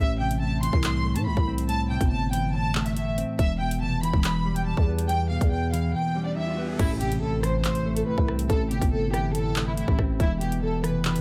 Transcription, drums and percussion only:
0.31 closed hi-hat medium
0.63 closed hi-hat medium
0.73 kick loud
0.84 clap loud
0.84 closed hi-hat medium
1.16 closed hi-hat medium
1.37 kick loud
1.58 closed hi-hat medium
1.69 closed hi-hat medium
2.01 kick loud
2.01 closed hi-hat medium
2.33 closed hi-hat medium
2.75 clap loud
2.86 closed hi-hat medium
2.97 closed hi-hat medium
3.18 closed hi-hat medium
3.39 kick loud
3.39 closed hi-hat medium
3.71 closed hi-hat medium
4.03 closed hi-hat medium
4.13 kick medium
4.24 clap loud
4.24 closed hi-hat medium
4.56 closed hi-hat medium
4.77 kick loud
4.99 closed hi-hat medium
5.09 closed hi-hat medium
5.41 kick loud
5.41 closed hi-hat medium
5.74 closed hi-hat medium
6.79 kick loud
6.79 closed hi-hat medium
6.79 crash loud
7.01 closed hi-hat medium
7.12 closed hi-hat medium
7.43 cross-stick loud
7.43 closed hi-hat medium
7.65 clap loud
7.65 closed hi-hat medium
7.75 closed hi-hat medium
7.96 closed hi-hat medium
8.18 kick loud
8.28 cross-stick loud
8.39 closed hi-hat medium
8.50 kick loud
8.50 closed hi-hat medium
8.71 closed hi-hat medium
8.82 kick loud
8.82 closed hi-hat medium
9.14 cross-stick loud
9.14 closed hi-hat medium
9.35 closed hi-hat medium
9.56 clap loud
9.56 closed hi-hat medium
9.77 closed hi-hat medium
9.88 kick loud
9.99 kick medium
9.99 cross-stick loud
10.20 kick loud
10.20 closed hi-hat medium
10.41 closed hi-hat medium
10.52 closed hi-hat medium
10.84 cross-stick loud
10.84 closed hi-hat medium
11.05 clap loud
11.05 closed hi-hat medium
11.16 closed hi-hat medium

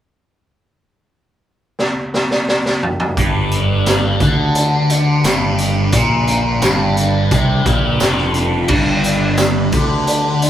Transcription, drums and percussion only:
1.79 snare medium
2.14 snare medium
2.31 snare medium
2.48 snare medium
2.66 snare medium
2.83 mid tom medium
3.00 mid tom loud
3.17 kick loud
3.17 closed hi-hat medium
3.51 closed hi-hat medium
3.86 snare loud
3.86 closed hi-hat loud
3.86 tambourine medium
4.20 kick loud
4.20 closed hi-hat medium
4.55 closed hi-hat medium
4.90 closed hi-hat medium
5.24 snare loud
5.24 closed hi-hat loud
5.24 tambourine medium
5.58 closed hi-hat medium
5.92 kick loud
5.92 closed hi-hat loud
6.27 closed hi-hat medium
6.62 snare loud
6.62 closed hi-hat medium
6.62 tambourine medium
6.97 closed hi-hat medium
7.31 kick loud
7.31 closed hi-hat medium
7.66 kick loud
7.66 closed hi-hat medium
8.00 snare loud
8.00 closed hi-hat medium
8.00 tambourine medium
8.18 snare soft
8.34 closed hi-hat medium
8.68 kick loud
8.68 crash medium
9.04 closed hi-hat medium
9.37 snare loud
9.37 closed hi-hat medium
9.37 tambourine medium
9.72 kick loud
9.72 closed hi-hat medium
10.07 closed hi-hat medium
10.42 closed hi-hat medium

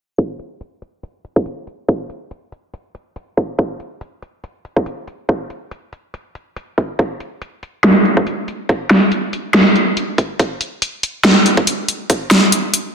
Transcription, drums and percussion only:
0.18 kick loud
0.18 closed hi-hat medium
0.39 closed hi-hat medium
0.61 closed hi-hat medium
0.82 closed hi-hat medium
1.03 closed hi-hat medium
1.25 closed hi-hat medium
1.36 kick loud
1.46 closed hi-hat medium
1.67 closed hi-hat medium
1.88 kick loud
1.88 closed hi-hat medium
2.10 closed hi-hat medium
2.31 closed hi-hat medium
2.52 closed hi-hat medium
2.74 closed hi-hat medium
2.95 closed hi-hat medium
3.16 closed hi-hat medium
3.37 kick medium
3.37 closed hi-hat medium
3.59 kick loud
3.59 closed hi-hat medium
3.80 closed hi-hat soft
4.01 closed hi-hat medium
4.22 closed hi-hat soft
4.44 closed hi-hat medium
4.65 closed hi-hat medium
4.76 kick loud
4.86 closed hi-hat medium
5.08 closed hi-hat medium
5.29 kick loud
5.29 closed hi-hat medium
5.50 closed hi-hat soft
5.71 closed hi-hat medium
5.93 closed hi-hat soft
6.14 closed hi-hat medium
6.35 closed hi-hat medium
6.56 closed hi-hat medium
6.78 kick medium
6.78 closed hi-hat soft
6.99 kick loud
6.99 closed hi-hat medium
7.20 closed hi-hat soft
7.42 closed hi-hat medium
7.63 closed hi-hat soft
7.84 snare loud
7.84 closed hi-hat medium
8.05 closed hi-hat soft
8.17 kick loud
8.27 closed hi-hat medium
8.48 closed hi-hat soft
8.69 kick loud
8.69 closed hi-hat medium
8.91 snare medium
8.91 closed hi-hat soft
9.12 closed hi-hat medium
9.33 closed hi-hat soft
9.54 snare loud
9.54 closed hi-hat medium
9.76 closed hi-hat soft
9.97 closed hi-hat medium
10.18 kick medium
10.18 closed hi-hat soft
10.39 kick loud
10.39 closed hi-hat medium
10.61 closed hi-hat medium
10.82 closed hi-hat medium
11.03 closed hi-hat soft
11.25 snare loud
11.25 closed hi-hat medium
11.46 closed hi-hat medium
11.57 kick loud
11.67 closed hi-hat medium
11.88 closed hi-hat soft
12.10 kick loud
12.10 closed hi-hat medium
12.31 snare medium
12.31 closed hi-hat medium
12.52 closed hi-hat medium
12.74 closed hi-hat medium

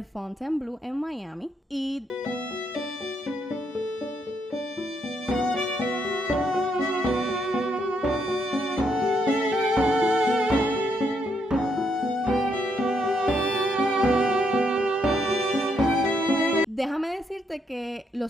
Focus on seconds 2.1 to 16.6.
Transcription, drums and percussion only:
5.28 frame drum medium
5.54 frame drum soft
5.80 frame drum soft
6.29 frame drum medium
7.04 frame drum medium
7.30 frame drum soft
7.55 frame drum soft
8.04 frame drum medium
8.78 frame drum medium
9.04 frame drum soft
9.28 frame drum soft
9.77 frame drum medium
10.50 frame drum medium
11.26 frame drum soft
11.51 frame drum medium
12.27 frame drum medium
12.51 frame drum soft
12.78 frame drum soft
13.28 frame drum medium
14.04 frame drum medium
14.29 frame drum soft
14.53 frame drum soft
15.04 frame drum medium
15.79 frame drum medium
16.04 frame drum soft
16.28 frame drum soft

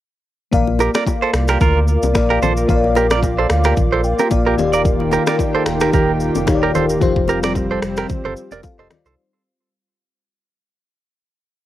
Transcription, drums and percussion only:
0.53 kick loud
0.53 low conga medium
0.53 shaker medium
0.67 high bongo soft
0.79 high bongo medium
0.79 shaker medium
0.94 finger snap medium
0.94 cross-stick loud
0.94 low bongo medium
0.94 shaker medium
1.06 kick medium
1.06 high bongo medium
1.06 shaker medium
1.33 finger snap medium
1.33 cross-stick loud
1.33 shaker medium
1.48 finger snap medium
1.48 cross-stick medium
1.48 shaker medium
1.61 kick loud
1.61 low conga medium
1.61 shaker medium
1.88 shaker soft
2.03 low bongo medium
2.03 shaker medium
2.15 finger snap medium
2.15 kick medium
2.15 cross-stick medium
2.15 high bongo medium
2.15 shaker medium
2.42 low bongo medium
2.42 low conga medium
2.42 shaker soft
2.57 shaker medium
2.69 kick loud
2.69 low conga medium
2.69 shaker medium
2.84 high bongo soft
2.95 high bongo medium
2.95 shaker medium
3.10 finger snap medium
3.10 cross-stick loud
3.10 low bongo medium
3.10 shaker medium
3.23 kick medium
3.23 high bongo medium
3.23 shaker medium
3.50 finger snap medium
3.50 cross-stick loud
3.50 shaker medium
3.64 finger snap medium
3.64 cross-stick loud
3.64 shaker medium
3.77 kick loud
3.77 low conga medium
3.77 shaker medium
4.04 shaker soft
4.19 low bongo medium
4.19 shaker medium
4.31 kick medium
4.31 high bongo medium
4.31 shaker medium
4.58 low bongo medium
4.58 low conga medium
4.58 shaker soft
4.73 shaker medium
4.85 kick loud
4.85 low conga medium
4.85 shaker medium
5.00 high bongo soft
5.11 high bongo medium
5.11 shaker medium
5.27 finger snap medium
5.27 cross-stick loud
5.27 low bongo medium
5.27 shaker medium
5.39 kick medium
5.39 high bongo medium
5.39 shaker medium
5.66 finger snap medium
5.66 cross-stick loud
5.66 shaker medium
5.80 finger snap medium
5.80 cross-stick loud
5.80 shaker medium
5.93 kick loud
5.93 low conga medium
5.93 shaker medium
6.20 shaker soft
6.35 low bongo medium
6.35 shaker medium
6.47 finger snap medium
6.47 kick medium
6.47 cross-stick medium
6.47 high bongo medium
6.47 shaker medium
6.75 low bongo medium
6.75 low conga medium
6.75 shaker soft
6.89 shaker medium
7.01 kick loud
7.01 low conga medium
7.01 shaker medium
7.16 kick medium
7.16 high bongo soft
7.28 high bongo medium
7.28 low bongo medium
7.28 shaker medium
7.43 finger snap medium
7.43 cross-stick loud
7.43 low bongo medium
7.43 shaker medium
7.55 kick medium
7.55 high bongo medium
7.55 shaker medium
7.82 finger snap medium
7.82 cross-stick loud
7.82 shaker medium
7.97 finger snap medium
7.97 cross-stick loud
7.97 shaker medium
8.09 kick loud
8.09 low conga medium
8.09 shaker medium
8.37 shaker medium
8.51 low bongo medium
8.51 shaker medium
8.63 kick medium
8.63 high bongo medium
8.63 shaker medium
8.91 finger snap medium
8.91 cross-stick loud
8.91 low bongo medium
8.91 low conga medium
8.91 shaker soft
9.06 shaker medium

